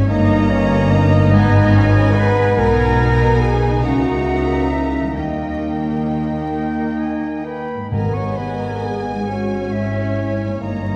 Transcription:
Already playing: G2 A#3 C#4 C#5
0.01 D#4
0.06 G1 G2 A#3 D#4 C#5 D#5 A#5
0.10 A#3 A#5
0.49 C#4 C#5
0.91 D#4 D#5
1.17 G#2
1.21 G#3
1.25 D#4
1.32 G#1 G#2 B3 B4 D#5 G#5
1.74 C#4
2.14 D#4 B4 B5
2.39 B2
2.44 G#3
2.48 D#4
2.55 B1 B2 D#4 A#4 G#5 A#5
3.40 G#4 G#5
3.66 C#3
3.70 A#3
3.75 E4
3.83 C#2 C#3 A#3 F#4 A#4 E5 F#5 A#5
4.71 E4 E5
4.98 D#3
5.03 G3
5.07 D#4
5.11 D#2 D#4 A#4 D#5 G5
5.16 D#3 A#3 D#5 G5
6.05 D#4 D#5
6.53 G5
6.99 G#5
7.44 B4 G5 B5
7.74 G#2
7.79 G#3
7.83 D#4
7.88 G#1 G#2 B3 A#4 B4 D#5 G#5 A#5
7.92 G#5
8.13 C#5 C#6
8.36 B4 B5
8.60 A#4 A#5
8.83 G#4 G#5
9.10 G#2
9.15 G#3
9.19 C#4
9.24 C#4 C#5 F#5
9.28 C#4 F#4 C#5
9.72 E4 E5
10.43 G2
10.48 A#3
10.52 D#4
10.57 C#5
10.61 G1 G2 A#3 D#4 D#5 A#5

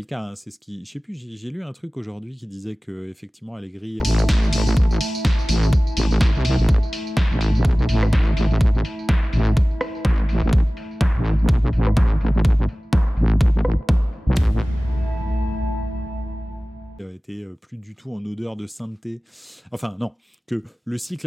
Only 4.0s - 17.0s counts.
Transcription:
Already playing: A3 E4 E5 A5
4.05 A1, open hi-hat, tambourine
4.19 tambourine
4.29 kick, snare, tambourine
4.43 tambourine
4.53 A1, open hi-hat, tambourine
4.67 tambourine
4.77 kick, tambourine
4.91 tambourine
5.01 open hi-hat, tambourine
5.15 tambourine
5.25 kick, snare, tambourine
5.39 tambourine
5.49 A1, open hi-hat, tambourine
5.63 tambourine
5.73 kick, tambourine
5.87 tambourine
5.97 A1, open hi-hat, tambourine
6.11 tambourine
6.21 kick, snare, tambourine
6.35 C2, tambourine
6.45 open hi-hat, tambourine
6.59 A1, tambourine
6.69 A1, kick, tambourine
6.83 tambourine
6.93 open hi-hat, tambourine
7.07 tambourine
7.17 kick, snare, tambourine
7.31 A1, tambourine
7.41 open hi-hat, tambourine
7.55 tambourine
7.65 B1, kick
7.79 tambourine
7.89 A1, open hi-hat, tambourine
8.03 cross-stick, tambourine
8.13 kick, snare
8.27 tambourine
8.37 A1, open hi-hat, tambourine
8.51 tambourine
8.61 kick, tambourine
8.75 tambourine
8.85 open hi-hat, tambourine
8.99 tambourine
9.09 kick, snare
9.23 tambourine
9.33 A1, open hi-hat, tambourine
9.47 tambourine
9.57 kick, tambourine
9.71 tambourine
9.81 cross-stick, open hi-hat, tambourine
9.95 tambourine
10.05 A1, kick, cross-stick, snare
10.19 tambourine
10.29 open hi-hat, tambourine
10.43 A1, tambourine
10.53 A1, kick, tambourine
10.67 tambourine
10.77 open hi-hat, tambourine
10.91 tambourine
11.01 kick, snare
11.15 A1, tambourine
11.25 open hi-hat, tambourine
11.39 tambourine
11.49 B1, kick
11.63 tambourine
11.73 A1, open hi-hat, tambourine
11.87 cross-stick, tambourine
11.97 kick, snare
12.11 tambourine
12.21 A1, open hi-hat, tambourine
12.35 tambourine
12.45 kick
12.59 tambourine
12.69 open hi-hat, tambourine
12.83 tambourine
12.93 kick, snare
13.07 tambourine
13.17 A1, open hi-hat, tambourine
13.41 A1, kick
13.55 tambourine
13.65 A1, cross-stick, open hi-hat, tambourine
13.79 tambourine
13.89 kick, cross-stick, snare
14.03 tambourine
14.13 open hi-hat, tambourine
14.27 B1, tambourine
14.37 A1 A3, kick, impact
14.45 E4
14.52 E5
14.58 A5

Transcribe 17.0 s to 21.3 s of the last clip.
euh, était euh, plus du tout en odeur de sainteté. Enfin, non, que le cycle